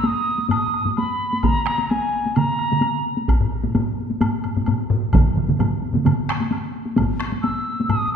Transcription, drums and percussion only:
0.04 taiko high medium
0.04 high woodblock soft
0.38 taiko high soft
0.49 taiko low-mid medium
0.49 taiko high medium
0.49 high woodblock soft
0.74 high woodblock soft
0.85 taiko low-mid medium
0.85 taiko high soft
0.97 taiko high medium
0.97 high woodblock soft
1.33 taiko high soft
1.43 taiko medium
1.43 taiko mid medium
1.43 taiko high medium
1.43 high woodblock soft
1.67 taiko rim medium
1.79 taiko high soft
1.89 taiko high medium
1.89 high woodblock soft
2.26 taiko high soft
2.36 taiko mid medium
2.36 taiko high medium
2.36 high woodblock soft
2.59 high woodblock soft
2.71 taiko mid medium
2.71 taiko high medium
2.81 taiko high medium
2.81 high woodblock soft
3.17 taiko high soft
3.28 taiko medium
3.28 taiko high medium
3.28 high woodblock soft
3.40 taiko low-mid medium
3.63 taiko low-mid medium
3.63 taiko high soft
3.75 taiko low-mid medium
3.75 taiko high medium
3.75 high woodblock soft
4.10 taiko high soft
4.21 taiko low-mid medium
4.21 taiko high medium
4.21 high woodblock soft
4.44 taiko low-mid medium
4.44 high woodblock soft
4.56 taiko low-mid medium
4.56 taiko high soft
4.66 taiko low-mid medium
4.66 taiko high medium
4.66 high woodblock soft
4.90 taiko low-mid loud
5.13 taiko loud
5.13 taiko low-mid medium
5.13 taiko mid medium
5.13 taiko high medium
5.13 high woodblock soft
5.36 taiko low-mid medium
5.36 taiko mid medium
5.48 taiko low-mid medium
5.48 taiko mid medium
5.48 taiko high soft
5.59 taiko low-mid medium
5.59 taiko mid medium
5.59 taiko high medium
5.59 high woodblock soft
5.83 taiko high soft
5.94 taiko low-mid medium
5.94 taiko mid medium
5.94 taiko high medium
6.06 taiko low-mid medium
6.06 taiko mid medium
6.06 taiko high medium
6.06 high woodblock soft
6.29 taiko rim medium
6.29 high woodblock soft
6.40 taiko high medium
6.51 taiko high medium
6.51 high woodblock soft
6.85 taiko high soft
6.96 taiko medium
6.96 taiko low-mid medium
6.96 taiko high medium
6.96 high woodblock soft
7.21 taiko rim medium
7.32 taiko high medium
7.43 taiko high medium
7.43 high woodblock soft
7.80 taiko high medium
7.89 taiko low-mid medium
7.89 taiko high medium
7.89 high woodblock soft

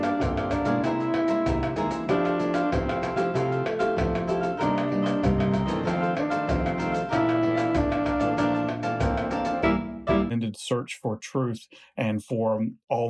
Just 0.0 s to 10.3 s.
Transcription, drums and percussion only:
0.03 pandeiro medium
0.03 tamborim medium
0.03 maracas medium
0.21 pandeiro medium
0.21 tamborim medium
0.21 maracas medium
0.21 surdo loud
0.37 pandeiro soft
0.37 tamborim medium
0.37 maracas soft
0.51 pandeiro medium
0.51 tamborim medium
0.51 maracas medium
0.51 surdo medium
0.65 pandeiro medium
0.65 maracas medium
0.84 pandeiro medium
0.84 tamborim medium
0.84 maracas medium
0.84 surdo soft
1.00 pandeiro soft
1.00 maracas soft
1.14 pandeiro medium
1.14 tamborim medium
1.28 pandeiro medium
1.28 maracas medium
1.46 pandeiro medium
1.46 tamborim medium
1.46 maracas medium
1.46 surdo loud
1.63 pandeiro soft
1.63 tamborim medium
1.63 maracas soft
1.76 pandeiro medium
1.76 maracas medium
1.91 pandeiro medium
1.91 maracas medium
2.09 pandeiro medium
2.09 tamborim medium
2.09 maracas medium
2.09 surdo medium
2.25 pandeiro soft
2.25 tamborim medium
2.25 maracas soft
2.40 pandeiro medium
2.40 maracas medium
2.54 pandeiro medium
2.54 tamborim medium
2.54 maracas medium
2.72 pandeiro medium
2.72 tamborim medium
2.72 maracas medium
2.72 surdo loud
2.89 pandeiro soft
2.89 tamborim medium
2.89 maracas soft
3.03 pandeiro medium
3.03 tamborim medium
3.03 maracas medium
3.17 pandeiro medium
3.17 maracas medium
3.35 pandeiro medium
3.35 tamborim medium
3.35 maracas medium
3.35 surdo soft
3.52 pandeiro soft
3.52 maracas soft
3.66 pandeiro medium
3.66 tamborim medium
3.80 pandeiro medium
3.80 maracas medium
3.98 pandeiro medium
3.98 tamborim medium
3.98 maracas medium
3.98 surdo loud
4.15 pandeiro soft
4.15 tamborim medium
4.15 maracas soft
4.29 pandeiro medium
4.29 maracas medium
4.43 pandeiro medium
4.43 maracas medium
4.61 pandeiro medium
4.61 tamborim medium
4.61 maracas medium
4.61 surdo medium
4.78 pandeiro soft
4.78 tamborim medium
4.78 maracas soft
4.92 pandeiro medium
5.06 pandeiro medium
5.06 tamborim medium
5.06 maracas medium
5.24 pandeiro medium
5.24 tamborim medium
5.24 maracas medium
5.24 surdo loud
5.40 pandeiro soft
5.40 tamborim medium
5.40 maracas soft
5.54 pandeiro medium
5.54 tamborim medium
5.54 maracas medium
5.54 surdo medium
5.68 pandeiro medium
5.68 maracas medium
5.87 pandeiro medium
5.87 tamborim medium
5.87 maracas medium
5.87 surdo medium
6.03 pandeiro soft
6.03 maracas soft
6.17 pandeiro medium
6.17 tamborim medium
6.31 pandeiro medium
6.31 maracas medium
6.49 pandeiro medium
6.49 tamborim medium
6.49 maracas medium
6.49 surdo loud
6.66 pandeiro soft
6.66 tamborim medium
6.66 maracas soft
6.80 pandeiro medium
6.80 maracas medium
6.94 pandeiro medium
6.94 maracas medium
7.13 pandeiro medium
7.13 tamborim medium
7.13 maracas medium
7.13 surdo medium
7.29 pandeiro soft
7.29 tamborim medium
7.29 maracas soft
7.43 pandeiro medium
7.57 pandeiro medium
7.57 tamborim medium
7.57 maracas medium
7.75 pandeiro medium
7.75 tamborim medium
7.75 maracas medium
7.75 surdo loud
7.92 pandeiro soft
7.92 tamborim medium
7.92 maracas soft
8.06 pandeiro medium
8.06 tamborim medium
8.06 maracas medium
8.06 surdo medium
8.20 pandeiro medium
8.20 maracas medium
8.38 pandeiro medium
8.38 tamborim medium
8.38 maracas medium
8.38 surdo soft
8.55 pandeiro soft
8.55 maracas soft
8.69 pandeiro medium
8.69 tamborim medium
8.83 pandeiro medium
8.83 maracas medium
9.00 pandeiro medium
9.00 tamborim medium
9.00 maracas medium
9.00 surdo loud
9.17 pandeiro soft
9.17 tamborim medium
9.17 maracas soft
9.31 pandeiro medium
9.31 maracas medium
9.45 pandeiro medium
9.45 maracas medium
9.63 surdo medium
10.08 surdo loud

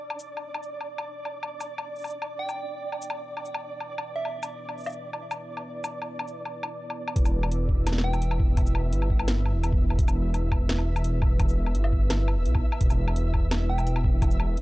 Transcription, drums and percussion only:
0.10 low woodblock medium
0.19 shaker medium
0.37 low woodblock soft
0.54 low woodblock medium
0.63 shaker soft
0.81 low woodblock soft
0.98 low woodblock medium
1.25 low woodblock soft
1.43 low woodblock medium
1.60 low woodblock soft
1.60 shaker medium
1.78 low woodblock medium
1.96 shaker soft
1.98 shaker soft
2.01 low woodblock soft
2.01 shaker soft
2.04 shaker soft
2.07 shaker soft
2.10 shaker soft
2.22 low woodblock medium
2.49 low woodblock soft
2.49 shaker soft
2.92 low woodblock soft
3.02 shaker medium
3.10 low woodblock medium
3.37 low woodblock soft
3.45 shaker soft
3.55 low woodblock medium
3.80 low woodblock soft
3.98 low woodblock medium
4.25 low woodblock soft
4.43 low woodblock medium
4.43 shaker medium
4.69 low woodblock soft
4.78 shaker soft
4.80 shaker soft
4.84 low woodblock medium
4.84 shaker soft
4.86 shaker soft
4.89 shaker soft
4.92 shaker soft
5.13 low woodblock medium
5.31 low woodblock medium
5.31 shaker soft
5.57 low woodblock medium
5.84 low woodblock medium
5.84 shaker medium
6.02 low woodblock medium
6.19 low woodblock medium
6.28 shaker soft
6.45 low woodblock medium
6.63 low woodblock medium
6.90 low woodblock medium
7.08 low woodblock medium
7.16 kick loud
7.16 closed hi-hat medium
7.25 low woodblock medium
7.25 shaker medium
7.43 low woodblock medium
7.52 closed hi-hat medium
7.69 kick medium
7.87 snare medium
7.87 closed hi-hat medium
7.87 low woodblock medium
7.93 snare medium
7.98 snare loud
8.13 low woodblock medium
8.13 shaker soft
8.22 closed hi-hat medium
8.31 low woodblock medium
8.40 kick loud
8.57 kick loud
8.57 closed hi-hat medium
8.57 low woodblock medium
8.67 shaker medium
8.75 low woodblock medium
8.93 closed hi-hat medium
9.02 low woodblock medium
9.10 kick medium
9.19 low woodblock medium
9.28 snare loud
9.28 closed hi-hat medium
9.46 low woodblock medium
9.64 closed hi-hat medium
9.64 low woodblock medium
9.73 kick loud
9.90 low woodblock medium
9.99 kick loud
9.99 closed hi-hat medium
10.08 low woodblock medium
10.08 shaker medium
10.34 closed hi-hat medium
10.34 low woodblock soft
10.52 kick medium
10.52 low woodblock medium
10.69 snare loud
10.69 closed hi-hat medium
10.78 low woodblock medium
10.96 low woodblock medium
10.96 shaker soft
11.04 closed hi-hat medium
11.22 kick loud
11.22 low woodblock medium
11.40 kick loud
11.40 closed hi-hat medium
11.40 low woodblock medium
11.49 shaker medium
11.66 low woodblock soft
11.75 closed hi-hat medium
11.84 low woodblock medium
11.93 kick medium
12.10 snare loud
12.10 closed hi-hat medium
12.10 low woodblock medium
12.28 low woodblock medium
12.45 closed hi-hat medium
12.55 kick loud
12.55 low woodblock soft
12.72 low woodblock medium
12.81 kick loud
12.81 closed hi-hat medium
12.90 low woodblock soft
12.90 shaker medium
13.08 low woodblock medium
13.16 closed hi-hat medium
13.34 kick medium
13.34 low woodblock medium
13.51 snare loud
13.51 closed hi-hat medium
13.51 low woodblock medium
13.78 low woodblock medium
13.78 shaker soft
13.87 closed hi-hat medium
13.96 low woodblock medium
14.04 kick loud
14.22 kick loud
14.22 closed hi-hat medium
14.22 low woodblock medium
14.31 shaker medium
14.40 low woodblock medium
14.57 closed hi-hat medium

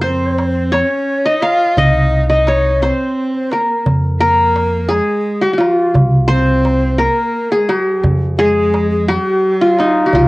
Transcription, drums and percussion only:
0.04 darbuka ka soft
0.38 darbuka tek medium
0.74 darbuka tek medium
1.25 darbuka ka soft
1.42 darbuka tek medium
1.77 darbuka dum medium
2.13 darbuka ka soft
2.47 darbuka tek medium
2.82 darbuka tek medium
3.34 darbuka ka soft
3.52 darbuka tek medium
3.86 darbuka dum medium
4.21 darbuka ka soft
4.56 darbuka tek medium
4.90 darbuka tek medium
5.43 darbuka ka soft
5.61 darbuka tek medium
5.95 darbuka dum medium
6.30 darbuka ka soft
6.65 darbuka tek medium
6.99 darbuka tek medium
7.52 darbuka ka soft
7.69 darbuka tek medium
8.04 darbuka dum medium
8.39 darbuka ka soft
8.74 darbuka tek medium
9.09 darbuka tek medium
9.61 darbuka ka soft
9.79 darbuka tek medium
10.13 darbuka dum medium

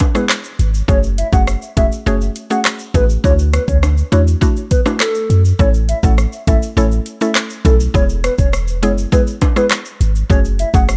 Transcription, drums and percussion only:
0.00 kick medium
0.00 closed hi-hat medium
0.00 high timbale medium
0.00 shaker soft
0.00 shaker medium
0.15 cross-stick medium
0.15 shaker medium
0.29 cross-stick loud
0.29 clap loud
0.29 shaker medium
0.44 shaker medium
0.59 closed hi-hat medium
0.59 shaker soft
0.59 shaker medium
0.74 shaker medium
0.89 kick loud
0.89 shaker medium
1.03 shaker medium
1.18 closed hi-hat medium
1.18 shaker medium
1.33 kick loud
1.33 shaker medium
1.47 cross-stick loud
1.47 shaker medium
1.62 shaker medium
1.77 kick medium
1.77 closed hi-hat medium
1.77 shaker medium
1.77 shaker soft
1.92 shaker medium
2.07 shaker medium
2.21 shaker medium
2.36 closed hi-hat medium
2.36 shaker medium
2.36 shaker soft
2.50 shaker medium
2.65 cross-stick loud
2.65 clap loud
2.65 shaker medium
2.79 shaker medium
2.94 kick medium
2.94 closed hi-hat medium
2.94 shaker medium
2.94 shaker soft
3.09 shaker medium
3.24 kick loud
3.24 shaker medium
3.39 shaker medium
3.53 cross-stick loud
3.53 closed hi-hat medium
3.53 shaker medium
3.68 kick medium
3.68 shaker medium
3.83 cross-stick medium
3.83 high timbale soft
3.83 shaker medium
3.97 shaker medium
4.12 closed hi-hat medium
4.12 shaker medium
4.27 shaker medium
4.42 kick medium
4.42 shaker medium
4.56 shaker medium
4.71 kick medium
4.71 closed hi-hat medium
4.71 shaker soft
4.71 shaker medium
4.86 cross-stick medium
4.86 high timbale medium
4.86 shaker medium
5.00 cross-stick loud
5.00 clap loud
5.00 shaker medium
5.14 shaker medium
5.30 closed hi-hat medium
5.30 shaker soft
5.30 shaker medium
5.45 shaker medium
5.59 kick loud
5.59 shaker medium
5.74 shaker medium
5.89 closed hi-hat medium
5.89 shaker medium
6.03 kick loud
6.03 shaker medium
6.18 cross-stick medium
6.18 shaker medium
6.33 shaker medium
6.47 kick medium
6.47 closed hi-hat medium
6.47 shaker medium
6.62 shaker medium
6.77 shaker medium
6.91 shaker medium
7.06 closed hi-hat medium
7.06 shaker medium
7.21 shaker medium
7.35 cross-stick loud
7.35 clap loud
7.35 shaker medium
7.50 shaker medium
7.65 kick medium
7.65 closed hi-hat medium
7.65 shaker soft
7.65 shaker medium
7.80 shaker medium
7.94 kick loud
7.94 shaker medium
8.09 shaker medium
8.24 cross-stick loud
8.24 closed hi-hat medium
8.24 shaker medium
8.38 kick medium
8.38 shaker medium
8.53 cross-stick loud
8.53 shaker medium
8.67 shaker medium
8.83 closed hi-hat medium
8.83 shaker medium
8.83 shaker soft
8.98 shaker medium
9.12 kick medium
9.12 shaker medium
9.27 shaker medium
9.41 kick medium
9.41 closed hi-hat medium
9.41 high timbale medium
9.41 shaker soft
9.41 shaker medium
9.56 cross-stick medium
9.56 shaker medium
9.71 cross-stick loud
9.71 clap loud
9.71 shaker medium
9.85 shaker medium
10.01 closed hi-hat medium
10.01 shaker medium
10.01 shaker soft
10.15 shaker medium
10.30 kick loud
10.30 shaker medium
10.45 shaker medium
10.59 closed hi-hat medium
10.59 shaker medium
10.74 kick loud
10.74 shaker medium
10.89 cross-stick loud
10.89 shaker medium

